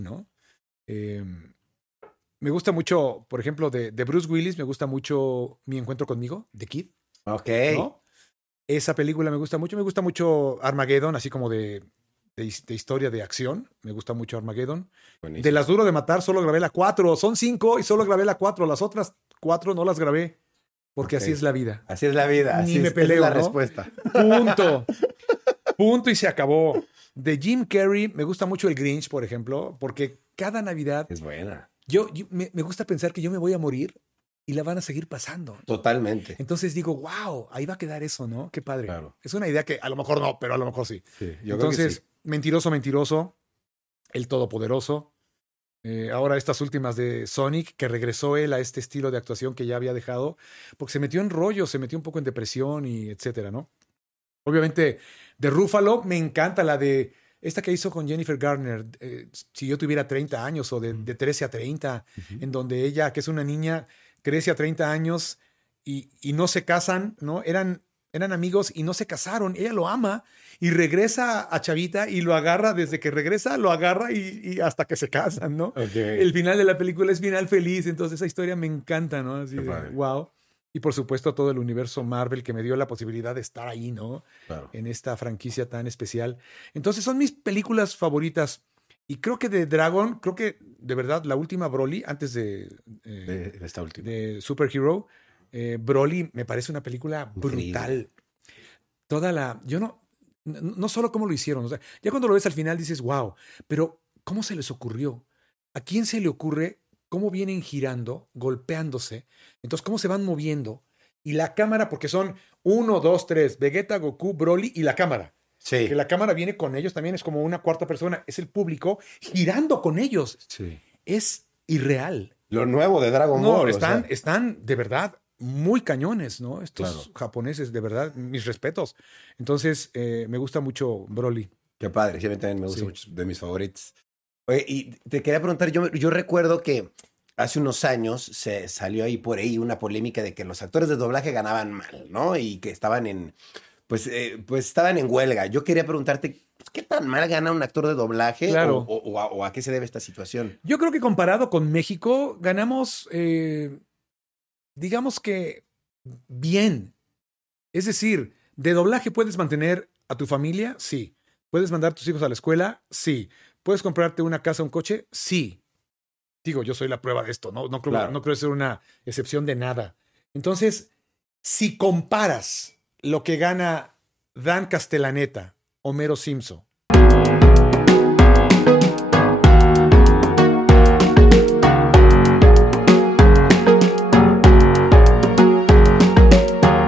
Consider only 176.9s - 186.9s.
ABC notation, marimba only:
X:1
M:4/4
L:1/16
Q:1/4=96
K:F#
V:1 name="Marimba"
F2 z G z2 F z G z2 B z4 | F2 z G z2 F z A z2 G A3 z | F2 z G z2 F z G z2 A z4 | F2 z G z2 F z G z2 A c3 z |]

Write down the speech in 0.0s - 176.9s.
¿no? Eh, me gusta mucho, por ejemplo, de, de Bruce Willis, me gusta mucho Mi Encuentro conmigo, The Kid, Ok. ¿no? Esa película me gusta mucho. Me gusta mucho Armageddon, así como de, de, his- de historia de acción. Me gusta mucho Armageddon. Buenísimo. De las duro de matar, solo grabé la 4. Son 5 y solo grabé la 4. Las otras 4 no las grabé. Porque así es la vida. Así es la vida. Ni Así me es, peleo, es la ¿no? respuesta. Punto. Punto y se acabó. De Jim Carrey, me gusta mucho el Grinch, por ejemplo, porque cada Navidad Es buena. yo, yo- me, me gusta pensar que yo me voy a morir y la van a seguir pasando. Totalmente. Entonces digo, wow, ahí va a quedar eso, ¿no? Qué padre. Claro. Es una idea que a lo mejor no, pero a lo mejor sí. Sí, yo Entonces, creo mentiroso, mentiroso, el todopoderoso. Eh, ahora estas últimas de Sonic, que regresó él a este estilo de actuación que ya había dejado, porque se metió en rollo, se metió un poco en depresión y etcétera, ¿no? Obviamente, de Rúfalo me encanta la de esta que hizo con Jennifer Garner, eh, si yo tuviera 30 años o de, de 13 a 30, sí. en donde ella, que es una niña, crece a 30 años y, y no se casan, ¿no? Eran, eran amigos y no se casaron. Ella lo ama y regresa a Chavita y lo agarra desde que regresa, lo agarra y, y hasta que se casan, ¿no? El final de la película es final feliz, entonces esa historia me encanta, ¿no? Así de, wow. Y por supuesto todo el universo Marvel que me dio la posibilidad de estar ahí, ¿no? Claro. En esta franquicia tan especial. Entonces son mis películas favoritas. Y creo que de Dragon, creo que de verdad la última Broly, antes de, eh, De, de esta última. de Superhero, eh, Broly me parece una película Increíble. brutal. Toda la. Yo no. No solo cómo lo hicieron, o sea, ya cuando lo ves al final dices, wow, pero ¿cómo se les ocurrió? ¿A quién se le ocurre cómo vienen girando, golpeándose? Entonces, ¿cómo se van moviendo? Y la cámara, porque son uno, dos, tres, Vegeta, Goku, Broly y la cámara. Sí. Que la cámara viene con ellos también, es como una cuarta persona, es el público girando con ellos. sí. Es irreal. Lo nuevo de Dragon No, Ball. o están, sea, están de verdad muy cañones, ¿no? Estos Claro. japoneses, de verdad, mis respetos. Entonces, eh, me gusta mucho Broly. Qué padre, sí, a mí también me gusta Sí. mucho, de mis favoritos. Oye, y te quería preguntar, yo, yo recuerdo que hace unos años se salió ahí por ahí una polémica de que los actores de doblaje ganaban mal, ¿no? Y que estaban en, pues, eh, pues estaban en huelga. Yo quería preguntarte, pues, ¿qué tan mal gana un actor de doblaje? Claro. O, o- o a, o a qué se debe esta situación? Yo creo que comparado con México, ganamos, eh, digamos que bien. Es decir, de doblaje puedes mantener a tu familia, sí. Puedes mandar a tus hijos a la escuela, sí. Puedes comprarte una casa, un coche, sí. Digo, yo soy la prueba de esto, no, no, creo, Claro. no creo ser una excepción de nada. Entonces, si comparas lo que gana Dan Castellaneta, Homero Simpson,